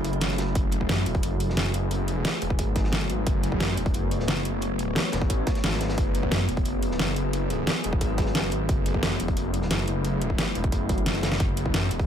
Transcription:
Already playing: detuned saw bass F#1, synth drone F#3 A3 C#4 E4
0.04 closed hi-hat
0.13 closed hi-hat
0.21 snare, closed hi-hat
0.30 snare, closed hi-hat
0.38 snare, closed hi-hat
0.55 detuned saw bass F#1, synth drone B3 G#4, kick, closed hi-hat
0.72 closed hi-hat
0.81 kick
0.89 detuned saw bass F#2, snare, closed hi-hat
1.06 detuned saw bass E1, closed hi-hat
1.14 kick, closed hi-hat
1.23 detuned saw bass F#1, closed hi-hat
1.40 closed hi-hat
1.50 snare
1.57 detuned saw bass F#1, snare, closed hi-hat
1.66 closed hi-hat
1.74 detuned saw bass F#1, closed hi-hat
1.91 closed hi-hat
2.08 closed hi-hat
2.25 snare, closed hi-hat
2.42 detuned saw bass E1, closed hi-hat
2.50 kick
2.59 detuned saw bass G#1, kick, closed hi-hat
2.76 kick, snare, closed hi-hat
2.84 snare
2.92 snare, closed hi-hat
3.01 closed hi-hat
3.10 detuned saw bass G#1, closed hi-hat
3.26 detuned saw bass F#1, synth drone C#5, kick, closed hi-hat
3.43 closed hi-hat
3.52 kick
3.60 detuned saw bass F#2, snare, closed hi-hat
3.77 detuned saw bass E1, closed hi-hat
3.86 kick, closed hi-hat
3.94 detuned saw bass F#1, closed hi-hat
4.11 closed hi-hat
4.20 snare
4.28 detuned saw bass F#1, snare, closed hi-hat
4.37 closed hi-hat
4.45 detuned saw bass F#1, closed hi-hat
4.62 closed hi-hat
4.79 closed hi-hat
4.95 snare, closed hi-hat
5.12 detuned saw bass E1, snare, closed hi-hat
5.22 kick
5.30 detuned saw bass A1, kick, closed hi-hat
5.47 kick, snare, closed hi-hat
5.55 snare, closed hi-hat
5.64 detuned saw bass G#1, snare, closed hi-hat
5.68 snare, closed hi-hat
5.72 snare, closed hi-hat
5.80 snare, closed hi-hat
5.89 snare, closed hi-hat
5.98 detuned saw bass F#1, synth drone G#4, kick, closed hi-hat
6.15 closed hi-hat
6.23 kick
6.31 detuned saw bass F#2, snare, closed hi-hat
6.49 detuned saw bass E1, closed hi-hat
6.57 kick, closed hi-hat
6.65 detuned saw bass F#1, closed hi-hat
6.83 closed hi-hat
6.91 snare
6.99 detuned saw bass F#1, snare, closed hi-hat
7.08 closed hi-hat
7.16 detuned saw bass F#1, closed hi-hat
7.33 closed hi-hat
7.50 closed hi-hat
7.67 snare, closed hi-hat
7.84 detuned saw bass E1, closed hi-hat
7.93 kick
8.01 detuned saw bass G#1, kick, closed hi-hat
8.18 kick, snare, closed hi-hat
8.26 snare
8.35 snare, closed hi-hat
8.43 closed hi-hat
8.51 detuned saw bass G#1, closed hi-hat
8.69 detuned saw bass F#1, synth drone E4, kick, closed hi-hat
8.86 closed hi-hat
8.94 kick
9.03 detuned saw bass F#2, snare, closed hi-hat
9.20 detuned saw bass E1, closed hi-hat
9.28 kick, closed hi-hat
9.37 detuned saw bass F#1, closed hi-hat
9.54 closed hi-hat
9.62 snare
9.70 detuned saw bass F#1, snare, closed hi-hat
9.79 closed hi-hat
9.87 detuned saw bass F#1, closed hi-hat
10.04 closed hi-hat
10.21 closed hi-hat
10.30 kick
10.38 snare, closed hi-hat
10.55 detuned saw bass E1, closed hi-hat
10.64 kick, closed hi-hat
10.72 detuned saw bass F#1, kick, closed hi-hat
10.89 kick, closed hi-hat
10.98 closed hi-hat
11.06 snare, closed hi-hat
11.14 snare, closed hi-hat
11.23 snare, closed hi-hat
11.32 snare
11.40 detuned saw bass F#1, synth drone F#3 A3 C#4 G#4, kick, closed hi-hat
11.57 closed hi-hat
11.66 kick
11.74 detuned saw bass F#2, snare, closed hi-hat
11.91 detuned saw bass E1, closed hi-hat
11.99 kick, closed hi-hat

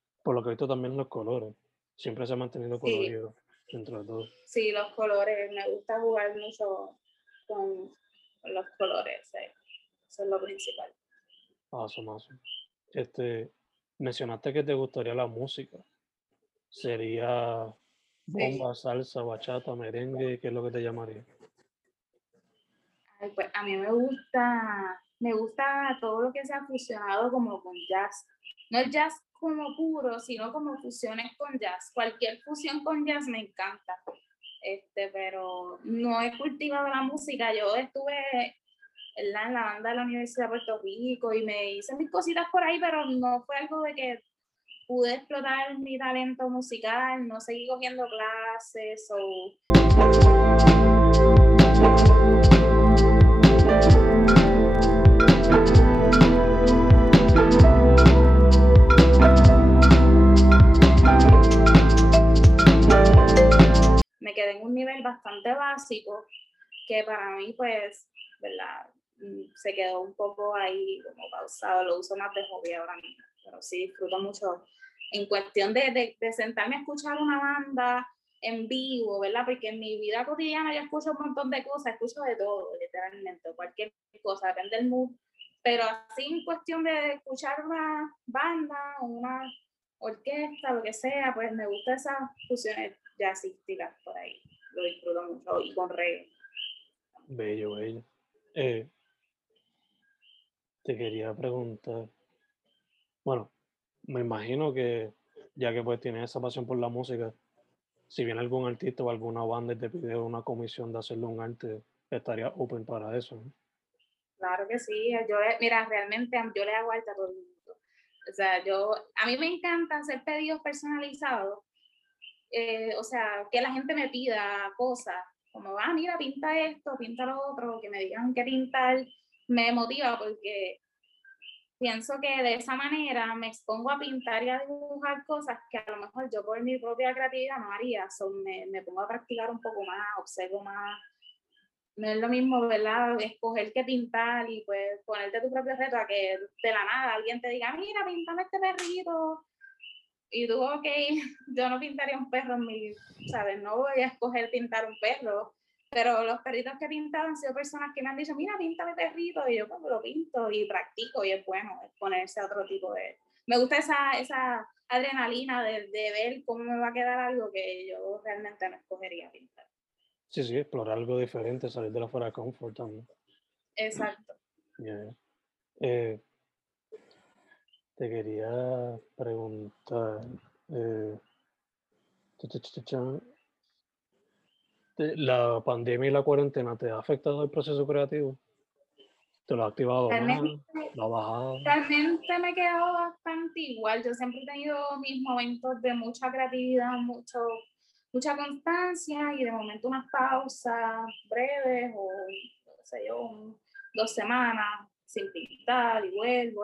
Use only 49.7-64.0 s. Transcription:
Already playing: sub bass A1, upright piano A3 G4 C5, ambient pad A3 E4 G4 C5, synth texture G4
49.75 snare, shaker
49.90 kick, shaker
49.97 upright piano A3 G4 C5
50.13 shaker
50.18 upright piano A3 G4, shaker
50.22 upright piano C5, kick
50.59 shaker
50.67 snare, shaker
51.13 shaker
51.37 kick
51.59 snare, shaker
51.74 shaker
51.80 upright piano A3 G4 C5
51.97 upright piano A3, shaker
52.05 upright piano G4 C5, kick, shaker
52.44 kick, shaker
52.51 snare, shaker
52.97 shaker
53.21 kick
53.43 snare, shaker
53.59 kick, shaker
53.65 upright piano A3 G4
53.69 upright piano D5
53.82 shaker
53.86 sub bass E1, upright piano E3 B3, ambient pad B3 E4 B4, kick, shaker
53.94 upright piano A4
54.28 claves, shaker
54.36 snare, shaker
54.82 shaker
55.06 kick
55.20 claves
55.28 snare, shaker
55.44 shaker
55.50 upright piano E3 B3, claves
55.54 upright piano A4
55.67 shaker
55.71 upright piano E3 B3, shaker
55.75 upright piano A4, kick
56.13 claves, shaker
56.21 snare, shaker
56.67 shaker
56.91 kick
57.13 snare, shaker
57.28 kick, shaker
57.34 upright piano E3 B3 A4, claves
57.52 shaker
57.56 upright piano C3 B3, shaker
57.60 sub bass C2, ambient pad G3 E4 B4, upright piano E5, kick
57.98 claves, shaker
58.06 snare, shaker
58.52 shaker
58.75 kick
58.90 claves
58.98 snare, shaker
59.13 shaker
59.19 upright piano C3 B3, claves
59.24 upright piano E5
59.36 upright piano C3, shaker
59.44 upright piano B3, ambient pad C6, kick, shaker
59.48 upright piano E5
59.82 claves, shaker
59.90 snare, shaker
60.37 shaker
60.51 claves
60.60 kick
60.74 shaker
60.82 snare, shaker
60.97 kick, shaker
61.03 upright piano C3 B3, claves
61.07 upright piano G5
61.20 shaker
61.25 upright piano A3 G4, ambient pad C4 E4
61.29 sub bass A1, ambient pad G3 A4, upright piano C5, kick
61.43 shaker
61.51 cabasa
61.66 claves, shaker
61.75 snare
61.90 shaker
61.97 cabasa
62.13 marimba E5, shaker
62.36 shaker
62.44 kick, cabasa
62.59 claves, shaker
62.67 snare
62.82 shaker
62.88 upright piano A3 G4 D5, cabasa, claves
63.05 shaker
63.09 upright piano A3 G4
63.14 upright piano C5, kick
63.28 shaker
63.36 marimba C5, cabasa
63.51 claves, shaker
63.59 snare
63.74 shaker
63.82 cabasa
63.98 shaker

